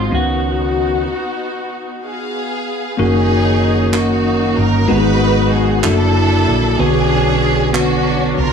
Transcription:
Already playing: G#2 F#3 G#3 C4 D#4 F4 F#4 G#4
0.10 C#2 C#3 D#3 B3 C#4 D#4 F4 F#4
0.15 F#4
0.20 F#4
2.04 B3 G#4 F5
2.97 F#1 D#3 F#3 A#3 C#4 D#4 F#4 G#4 A#4
3.93 A#3 C#4 D#4 F#4 A#4, clap
4.56 G1 A#4
4.87 G#1 G#2 D#3 F#3 G#3 B3 D#4 F#4 G4 B4
4.95 G#4
5.53 G#4
5.82 F#1 D3 F#3 A3 A#3 D4 E4 F#4 A4, clap
5.89 A#3
6.49 A#1
6.78 B1 B2 D3 F#3 B3 C#4 D4 F#4 G#4 B4 C#5
7.73 D3 B3 C#4 D4 F#4 B4 C#5, clap
8.38 C2 F4 A#4

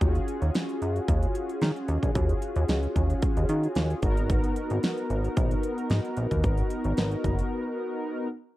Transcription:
0.01 D#2 C#4 F4 F#4 G4, kick, closed hi-hat
0.09 G#4
0.15 closed hi-hat
0.28 closed hi-hat
0.42 D#2, closed hi-hat
0.55 snare, closed hi-hat
0.69 closed hi-hat
0.82 F#2, closed hi-hat
0.96 closed hi-hat
1.08 D#2, kick, closed hi-hat
1.23 closed hi-hat
1.35 closed hi-hat
1.49 closed hi-hat
1.61 D#3, snare, closed hi-hat
1.76 closed hi-hat
1.88 D#2, closed hi-hat
2.03 A#1, kick, closed hi-hat
2.15 D#2, kick, closed hi-hat
2.29 closed hi-hat
2.42 closed hi-hat
2.56 D#2, closed hi-hat
2.68 C#2, snare, closed hi-hat
2.83 closed hi-hat
2.96 D#2, kick, closed hi-hat
3.10 closed hi-hat
3.22 kick, closed hi-hat
3.37 D#2, closed hi-hat
3.49 D#3, closed hi-hat
3.63 closed hi-hat
3.75 D#2, snare, closed hi-hat
3.90 closed hi-hat
4.02 G#1 B3 D#4 F#4 A#4, kick, closed hi-hat
4.17 closed hi-hat
4.30 kick, closed hi-hat
4.44 closed hi-hat
4.56 closed hi-hat
4.70 G#1, closed hi-hat
4.83 snare, closed hi-hat
4.97 closed hi-hat
5.10 G#1, closed hi-hat
5.24 closed hi-hat
5.37 A#1, kick, closed hi-hat
5.51 closed hi-hat
5.63 closed hi-hat
5.78 closed hi-hat
5.90 G#2, snare, closed hi-hat
6.05 closed hi-hat
6.17 A#1, closed hi-hat
6.31 D#2, kick, closed hi-hat
6.44 G#1, kick, closed hi-hat
6.57 closed hi-hat
6.70 closed hi-hat
6.84 G#1, closed hi-hat
6.97 G#1, snare, closed hi-hat
7.11 closed hi-hat
7.24 F#1, kick, closed hi-hat
7.39 closed hi-hat

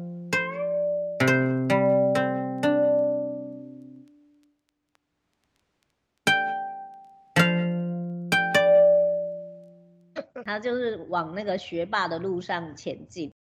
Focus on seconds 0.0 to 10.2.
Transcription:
Already playing: F3 F5 G5
0.33 C5
0.60 D5
1.20 C3
1.27 C5
1.70 G3
2.15 C4
2.63 D4
6.27 G5
7.36 F3 F5
8.32 G5
8.54 D5

